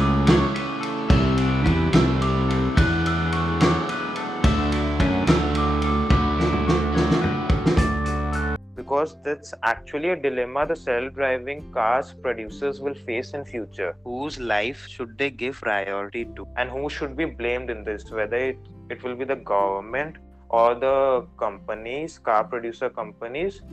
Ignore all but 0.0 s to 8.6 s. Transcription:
Already playing: fingered electric bass C#2, overdriven electric guitar C#3 E3 A3 E4 A4, clean electric guitar E4
0.00 clean electric guitar E3 B3 G#4, glockenspiel D6
0.26 overdriven electric guitar C#3 E3 A3 E4 A4, clean electric guitar C#5, glockenspiel C#6, snare, ride
0.54 clean electric guitar C#3 B4, ride
0.81 clean electric guitar A3 A4, ride
0.98 clean electric guitar B3
1.09 fingered electric bass C2, overdriven electric guitar C3 G3, clean electric guitar C3 E5, kick, crash
1.13 overdriven electric guitar C4 E4 G4
1.38 clean electric guitar D4, ride
1.64 fingered electric bass E2, clean electric guitar B4, kick, ride
1.69 clean electric guitar E3 C4
1.92 fingered electric bass C2, overdriven electric guitar G3 C4 E4 G4, clean electric guitar C5, glockenspiel E6, snare, ride
1.97 overdriven electric guitar C3, clean electric guitar A3
2.19 clean electric guitar C3 B4, glockenspiel D6, ride
2.49 clean electric guitar C4 A4, ride
2.75 fingered electric bass E2, clean electric guitar E2 B4, overdriven electric guitar E3 B3 D4 G#4, glockenspiel F#6, kick, ride
3.06 clean electric guitar D4, glockenspiel E6, ride
3.32 clean electric guitar E3 A3 F#4, ride
3.60 overdriven electric guitar E3 B3 D4 G#4, clean electric guitar F#3 C#5, snare, ride
3.64 glockenspiel D6
3.89 clean electric guitar B2 B4, ride
4.16 clean electric guitar A3 A4, ride
4.43 fingered electric bass D2, clean electric guitar D2 E5, overdriven electric guitar D3 A3 D4 F#4, kick, ride
4.72 clean electric guitar E4, ride
5.00 fingered electric bass F#2, clean electric guitar D3 B4, kick, ride
5.26 fingered electric bass D2, overdriven electric guitar D3 A3 D4 F#4, clean electric guitar F#3 C#5, glockenspiel E6, snare, ride
5.55 clean electric guitar A2 B4, glockenspiel D6, ride
5.82 clean electric guitar C#4 A4, glockenspiel D6, ride
6.10 fingered electric bass D2, clean electric guitar D2 B4, overdriven electric guitar D3 A3 D4 F#4, glockenspiel D6, kick, high tom
6.38 clean electric guitar E4, snare
6.53 mid tom
6.66 clean electric guitar D3 F#4, snare
6.92 overdriven electric guitar D3 A3 D4 F#4, clean electric guitar F#3 C#5, snare
7.11 snare
7.22 clean electric guitar A2 B4, mid tom
7.49 clean electric guitar C#4 A4, kick
7.66 snare
7.77 fingered electric bass D2, clean electric guitar D2 D5, glockenspiel A6, kick, closed hi-hat
8.05 clean electric guitar F#4, closed hi-hat
8.32 clean electric guitar D3 C#4 A4, glockenspiel F#6, closed hi-hat

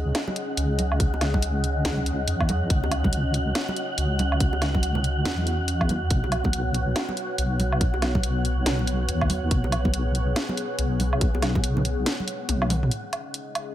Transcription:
Already playing: wobble bass C#2, analog synth pad C#4 G#4 D#5, synth texture F#5
0.15 snare, closed hi-hat, low woodblock
0.27 high bongo, high conga
0.36 closed hi-hat
0.57 wobble bass C#2, closed hi-hat
0.79 closed hi-hat, high conga
0.92 low woodblock
1.00 kick, closed hi-hat
1.14 high bongo
1.21 snare, closed hi-hat, low woodblock
1.34 kick, high bongo, high conga
1.42 closed hi-hat
1.64 closed hi-hat
1.85 wobble bass C#2, snare, closed hi-hat
1.98 high conga
2.06 closed hi-hat
2.28 wobble bass E2, closed hi-hat
2.40 kick, low woodblock
2.49 closed hi-hat, high conga
2.70 wobble bass C#2, analog synth pad F#4, kick, closed hi-hat
2.84 high bongo
2.92 closed hi-hat, low woodblock
3.04 kick, high bongo, high conga
3.13 closed hi-hat
3.34 closed hi-hat
3.55 snare, closed hi-hat, low woodblock
3.68 high bongo, high conga
3.76 closed hi-hat
3.98 wobble bass C#2, closed hi-hat
4.19 closed hi-hat, high conga
4.32 low woodblock
4.40 kick, closed hi-hat
4.53 high bongo
4.62 snare, closed hi-hat, low woodblock
4.74 kick, high bongo, high conga
4.83 closed hi-hat
4.95 low conga
5.04 closed hi-hat
5.25 wobble bass E2, snare, closed hi-hat
5.38 high conga
5.47 closed hi-hat
5.68 closed hi-hat
5.81 kick, low woodblock
5.89 closed hi-hat, high conga
6.11 wobble bass B1, analog synth pad B3 C#5, kick, closed hi-hat
6.24 high bongo
6.32 closed hi-hat, low woodblock
6.44 kick, high bongo, high conga
6.53 closed hi-hat
6.74 closed hi-hat
6.96 snare, closed hi-hat, low woodblock
7.09 high bongo, high conga
7.17 closed hi-hat
7.38 wobble bass B1, closed hi-hat
7.60 open hi-hat, high conga
7.72 low woodblock
7.81 kick, closed hi-hat
7.94 high bongo
8.02 snare, closed hi-hat, low woodblock
8.15 kick, high bongo, high conga
8.23 closed hi-hat
8.45 closed hi-hat
8.66 wobble bass B1, snare, closed hi-hat
8.79 high conga
8.87 closed hi-hat
9.09 wobble bass D#2, closed hi-hat
9.21 kick, low woodblock
9.29 open hi-hat, high conga
9.51 wobble bass B1, analog synth pad G#4, kick, closed hi-hat
9.64 high bongo
9.72 closed hi-hat, low woodblock
9.85 kick, high bongo, high conga
9.94 closed hi-hat
10.15 closed hi-hat
10.36 snare, closed hi-hat, low woodblock
10.49 high bongo, high conga
10.57 closed hi-hat
10.79 wobble bass B1, closed hi-hat
11.00 open hi-hat, high conga
11.13 low woodblock
11.21 kick, closed hi-hat
11.35 high bongo
11.42 snare, closed hi-hat, low woodblock
11.55 kick, high bongo, high conga
11.64 closed hi-hat
11.77 low conga
11.85 closed hi-hat
12.06 snare, closed hi-hat
12.20 high conga
12.28 closed hi-hat
12.49 wobble bass B1, closed hi-hat, high tom
12.62 high tom, low woodblock
12.70 open hi-hat, mid tom, high conga
12.83 mid tom
12.91 analog synth pad C#4 G#4 D#5, closed hi-hat
13.13 closed hi-hat, low woodblock
13.34 closed hi-hat
13.55 closed hi-hat, low woodblock

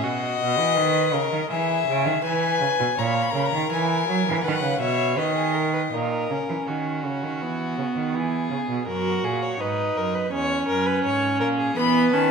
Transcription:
0.03 cello B2, violin F#4 D#5
0.40 cello B2
0.59 cello E3
0.76 cello D#3, violin B4
1.13 cello C#3, violin A#4
1.32 cello D#3
1.50 cello E3, violin G#4 E5
1.88 cello C#3
2.06 cello D#3
2.24 cello E3, violin B4 G#5
2.61 cello C#3
2.80 cello B2
2.97 cello A#2, violin C#5 A#5
3.07 violin B5
3.14 violin A#5
3.22 violin B5
3.30 violin A#4 A#5
3.34 cello C#3
3.39 violin B5
3.46 violin A#5
3.53 cello D#3
3.72 cello E3, violin G#5
4.08 cello F#3
4.26 cello E3
4.44 cello D#3, violin B4 F#5
4.63 cello C#3
4.80 cello B2, violin C#5 E5
5.17 cello D#3, violin B4 D#5
5.36 violin G#4
5.54 violin A#4
5.73 violin B4
5.91 cello A#2, viola D#4, violin A#4
6.30 cello C#3, viola C#4
6.49 cello E3
6.67 cello D#3, violin F#4
7.05 cello C#3
7.23 cello D#3
7.41 cello E3, viola B3
7.78 cello C#3
7.96 cello D#3
8.15 cello E3, violin G#4
8.51 cello C#3
8.69 cello B2
8.87 cello F#2, viola F#4, violin A#4
9.24 cello A#2, violin G#4
9.42 violin C#5
9.60 cello G#2, viola D#4, violin B4
9.96 cello F#2, violin A#4
10.15 violin B4
10.32 cello E2, viola C#4, violin C#5
10.68 cello F#2, violin A#4
10.86 violin B4
11.04 cello G#2, violin C#5
11.40 cello A#2, violin A#4
11.59 violin G#4
11.76 cello E3, viola B3, violin B4 B5
12.13 cello D#3, viola C#4, violin A5

